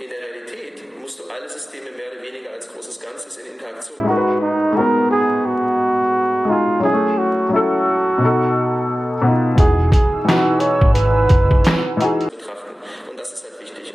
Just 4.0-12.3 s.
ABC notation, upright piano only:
X:1
M:4/4
L:1/16
Q:"Swing 16ths" 1/4=87
K:Abdor
V:1 name="Upright piano"
[A,EGBc]4 [A,CEG]6- [A,CEG] z3 [A,EGA]2 | [G,=A,D_F_A]4 [G,DF=A]4 [=B,,=B,^DA]6 [B,,B,D=F]2 | [=E,^D^F^G]4 [E,DF=B]6- [E,DFB] z3 [E,DFG]2 |]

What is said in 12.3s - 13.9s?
betrachten. Und das ist halt wichtig.